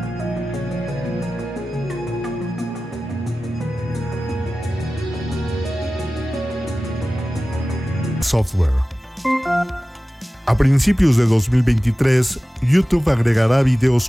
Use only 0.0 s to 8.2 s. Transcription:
Already playing: A#1 A#2 D#3 F3 G#3 C#4 F5 G#5
0.03 D#3, shaker
0.19 A#2 D#5, shaker
0.36 A#2, shaker
0.53 C#3 C#5, high conga, shaker
0.70 F3, shaker
0.88 C#3 B4, shaker
1.05 A#3, shaker
1.22 D#3 A#4, shaker
1.39 A#2, shaker
1.56 A#2 G#4, high conga, shaker
1.73 C#3, shaker
1.83 F#4
1.90 F4, shaker
2.07 A#2, shaker
2.24 A#3, shaker
2.41 F3, shaker
2.58 A#3, high conga, shaker
2.75 D#3, shaker
2.92 D#2, shaker
3.09 F#2, shaker
3.19 G#3
3.25 A#2 C#4, high conga, shaker
3.43 F#2, shaker
3.50 F#4
3.60 D#3 B4, shaker
3.78 G#2, shaker
3.95 D#2 A#4, shaker
4.12 D#2, shaker
4.29 F#2, high conga, shaker
4.46 A#2, shaker
4.63 F#2, shaker
4.80 D#3, shaker
4.97 G#2, shaker
5.14 D#2, shaker
5.31 D#2 A#4, high conga, shaker
5.48 F#2, shaker
5.65 A#2 D#5, shaker
5.82 F#2, shaker
5.99 D#3, shaker
6.16 G#2, shaker
6.33 D#2 C#5, high conga, shaker
6.50 D#2, shaker
6.67 F#2, shaker
6.84 A#2, shaker
7.01 F#2 B4, shaker
7.18 D#3, shaker
7.35 G#2 A#4, high conga, shaker
7.53 D#2, shaker
7.70 D#2, shaker
7.87 F#2, shaker
8.03 A#2, shaker

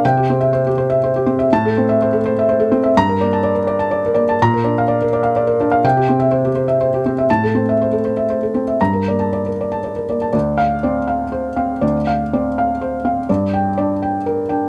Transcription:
0.05 C3 G5
0.17 G4
0.30 C4 C5
0.41 E5
0.53 C5
0.67 G4
0.78 C5
0.90 E5
1.04 C5
1.16 G4
1.26 C4 C5
1.39 E5
1.53 A2 A5
1.65 A4
1.77 C4 C5
1.89 E5
2.02 C5
2.13 A4
2.26 C5
2.39 E5
2.49 C5
2.60 A4
2.72 C4 C5
2.84 E5
2.97 G2 A#5
3.09 A#4
3.20 A#3 D5
3.33 A5
3.43 D5
3.55 A#4
3.67 D5
3.79 A5
3.91 D5
4.06 A#4
4.14 A#3 D5
4.29 A5
4.42 A#2 A#5
4.54 A#4
4.64 D4 D5
4.78 F5
4.88 D5
5.02 A#4
5.13 D5
5.23 F5
5.36 D5
5.47 A#4
5.60 D4 D5
5.71 F5
5.84 C3 G5
5.97 G4
6.08 C4 C5
6.20 E5
6.31 C5
6.45 G4
6.55 C5
6.68 E5
6.81 C5
6.94 G4
7.06 C4 C5
7.18 E5
7.30 A2 A5
7.44 A4
7.55 C4 C5
7.69 E5
7.82 C5
7.93 A4
8.05 C5
8.17 E5
8.30 C5
8.43 A4
8.54 C4 C5
8.68 E5
8.81 G2 A#5
8.93 A#4
9.08 A#3 D5
9.19 A5
9.33 D5
9.46 A#4
9.61 D5
9.72 A5
9.84 D5
9.96 A#4
10.09 A#3 D5
10.22 A5
10.33 D2 D5
10.58 F5
10.83 C4 D5
11.08 F5
11.32 C5
11.56 C4 F5
11.81 D2 D5
12.07 F5
12.33 C4 D5
12.58 F5
12.81 C5
13.05 C4 F5
13.29 G2 D5
13.54 G5
13.78 D4 D5
14.02 G5
14.26 A#4
14.49 D4 G5

